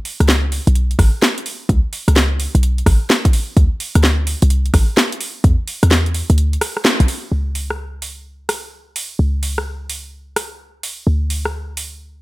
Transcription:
0.05 open hi-hat
0.20 C#2, cross-stick, closed hi-hat
0.28 snare
0.52 open hi-hat
0.67 B1, closed hi-hat
0.75 closed hi-hat
0.91 closed hi-hat
0.99 G#1, kick, cross-stick, open hi-hat
1.22 snare
1.38 closed hi-hat
1.46 open hi-hat
1.69 C#2, kick, closed hi-hat
1.93 open hi-hat
2.08 C#2, cross-stick, closed hi-hat
2.16 snare
2.40 open hi-hat
2.55 B1, closed hi-hat
2.63 closed hi-hat
2.78 closed hi-hat
2.86 G#1, kick, cross-stick, open hi-hat
3.10 snare
3.25 kick, closed hi-hat
3.33 open hi-hat
3.57 D2, kick, closed hi-hat
3.80 open hi-hat
3.95 D2, cross-stick, closed hi-hat
4.03 snare
4.27 open hi-hat
4.42 C2, closed hi-hat
4.50 closed hi-hat
4.66 closed hi-hat
4.74 A1, kick, cross-stick, open hi-hat
4.97 snare
5.12 closed hi-hat
5.21 open hi-hat
5.44 E2, kick, closed hi-hat
5.68 open hi-hat
5.83 E2, cross-stick, closed hi-hat
5.91 snare
6.06 closed hi-hat
6.14 open hi-hat
6.30 D2, closed hi-hat
6.38 closed hi-hat
6.53 closed hi-hat
6.61 cross-stick, open hi-hat
6.77 cross-stick
6.85 snare
7.00 B1, closed hi-hat
7.08 open hi-hat
7.32 C#2
7.55 open hi-hat
7.70 cross-stick
8.02 open hi-hat
8.49 cross-stick, open hi-hat
8.96 open hi-hat
9.19 C#2
9.43 open hi-hat
9.58 cross-stick
9.90 open hi-hat
10.36 cross-stick, open hi-hat
10.83 open hi-hat
11.07 D2
11.30 open hi-hat
11.45 cross-stick
11.77 open hi-hat

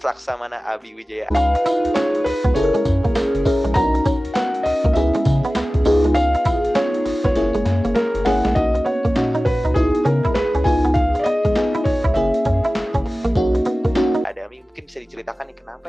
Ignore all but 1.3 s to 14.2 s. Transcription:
Already playing: C#2 D#4 F4 G#4 B4
1.35 C#4 F5, closed hi-hat, tambourine
1.55 muted clean electric guitar stroke, closed hi-hat
1.66 E4, closed hi-hat, tambourine
1.85 C#2, closed hi-hat
1.94 C#4 C#5, snare, clap, closed hi-hat, tambourine
2.15 closed hi-hat
2.25 C#2 B4, muted clean electric guitar stroke, open hi-hat
2.45 C#2 B3, kick
2.55 F#1 C#4 E4 G#4 A4 C#5, closed hi-hat, tambourine
2.63 A#4
2.75 G#3, closed hi-hat
2.85 F#2, muted clean electric guitar stroke, kick, closed hi-hat, tambourine
3.05 A#3, kick, closed hi-hat
3.15 F#1 A#3, snare, clap, closed hi-hat, tambourine
3.35 F#1, closed hi-hat
3.45 C#4 E4 G#4 A#4, muted clean electric guitar stroke, kick, open hi-hat, tambourine
3.65 A#1 G#3, closed hi-hat
3.74 B1 B3 C#4 D4 F#4 A#4 A#5, kick, closed hi-hat, tambourine
3.82 D#4
3.94 muted clean electric guitar stroke, closed hi-hat
4.05 C#4, kick, closed hi-hat, tambourine
4.25 C#2, closed hi-hat
4.34 B3 F#5, snare, clap, closed hi-hat, tambourine
4.55 closed hi-hat
4.63 C#2 D#5, muted clean electric guitar stroke, open hi-hat
4.84 C#2 A#3, kick, closed hi-hat
4.93 C#2 B3 C#4 E4 G#4 E5, closed hi-hat, tambourine
5.14 G#3, closed hi-hat
5.25 C#3, muted clean electric guitar stroke, kick, closed hi-hat, tambourine
5.44 B3, closed hi-hat
5.55 C#2 B3, snare, clap, closed hi-hat, tambourine
5.74 C#2, kick, closed hi-hat
5.85 C#2 B3 D#4 F4 G#4, muted clean electric guitar stroke, open hi-hat, tambourine
6.04 G#3, closed hi-hat
6.15 C#4 F5, closed hi-hat, tambourine
6.35 muted clean electric guitar stroke, closed hi-hat
6.45 E4, kick, closed hi-hat, tambourine
6.65 G#1, closed hi-hat
6.75 C#4 C#5, snare, clap, closed hi-hat, tambourine
6.94 closed hi-hat
7.05 G#1, muted clean electric guitar stroke, open hi-hat
7.24 G#1 B3 C#5, kick, snare
7.35 F#1 A#3 C#4 E4 G#4, snare, closed hi-hat
7.54 F#1 G#3, closed hi-hat
7.65 F#2, muted clean electric guitar stroke, snare, closed hi-hat
7.85 F#1 A#3, closed hi-hat
7.95 A#3 A#4, snare, closed hi-hat
8.14 F#1, closed hi-hat
8.25 G#1 A#3 C#4 E4 G#4 F#5, muted clean electric guitar stroke, snare, open hi-hat
8.45 A#1 G#3, snare, closed hi-hat
8.55 B1 A#3 C#4 D#4 F#4 D#5, kick, closed hi-hat
8.75 muted clean electric guitar stroke, closed hi-hat
8.84 B3 C#5, closed hi-hat
9.05 C#2 A#3, kick, closed hi-hat
9.15 A#2 C#4 D#4 F#4, snare, clap, closed hi-hat
9.35 D#4, closed hi-hat
9.45 C#2 B4, muted clean electric guitar stroke, kick, open hi-hat
9.65 C#2 D#4, closed hi-hat
9.74 C#2 B3 D#4 E4 G#4, muted clean electric guitar stroke, kick, closed hi-hat
9.95 closed hi-hat
10.05 C#3 C#4 A#4, closed hi-hat
10.25 E4, kick, closed hi-hat
10.34 C#2 B4, snare, clap, closed hi-hat
10.55 C#2 C#4, closed hi-hat
10.64 C#2 B3 D#4 F4 G#4 G#5, muted clean electric guitar stroke, kick, open hi-hat
10.85 B3, closed hi-hat
10.94 F5, kick, closed hi-hat
11.15 muted clean electric guitar stroke, closed hi-hat
11.19 D5
11.24 B3 D#5, closed hi-hat
11.45 C#2 G#3, kick, closed hi-hat
11.55 B3 D#4 F4 G#4, snare, clap, closed hi-hat
11.75 E4, closed hi-hat
11.84 C#2 C#5, muted clean electric guitar stroke, kick, open hi-hat
12.04 C#2 E4, kick, closed hi-hat
12.14 F#1 A#3 C#4 E4 G#4 E5, muted clean electric guitar stroke, closed hi-hat
12.34 closed hi-hat
12.45 F#2 C#4, kick, closed hi-hat
12.64 E4, closed hi-hat
12.75 F#1, snare, clap, closed hi-hat
12.94 F#1 C#4, kick, closed hi-hat
13.06 muted clean electric guitar stroke, open hi-hat
13.25 A#1 A#3, closed hi-hat
13.35 B1 A#3 C#4 D#4 F#4, kick, closed hi-hat
13.55 muted clean electric guitar stroke, closed hi-hat
13.65 B3, closed hi-hat
13.85 C#2 A#3, kick, closed hi-hat
13.95 A#3 C#4 D#4 F#4, snare, clap, closed hi-hat
14.14 D#4, closed hi-hat

